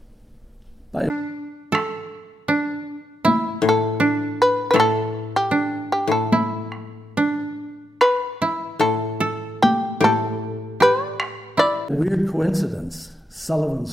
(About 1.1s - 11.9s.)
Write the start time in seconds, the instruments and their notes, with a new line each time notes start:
Already playing: koto D4 E4
1.72 koto A4, taiko rim
2.48 koto D4
3.25 koto E4, taiko high
3.62 koto A2
3.69 shamisen A4
4.00 koto D4
4.42 shamisen B4
4.71 koto A2 A4, shamisen B4
4.76 shamisen A4, taiko rim
5.36 shamisen G4
5.51 koto D4
5.92 shamisen G4
6.07 koto A2
6.12 shamisen A4
6.32 koto E4, taiko high
6.72 taiko rim
7.17 koto D4
8.01 shamisen B4, taiko rim
8.42 koto E4
8.80 koto A2, shamisen A4
9.20 koto A4
9.62 shamisen G4, taiko high
10.00 koto A2 G4, shamisen A4, taiko high
10.80 koto G4, shamisen B4
11.05 shamisen D5
11.20 taiko rim
11.57 koto E4, shamisen D5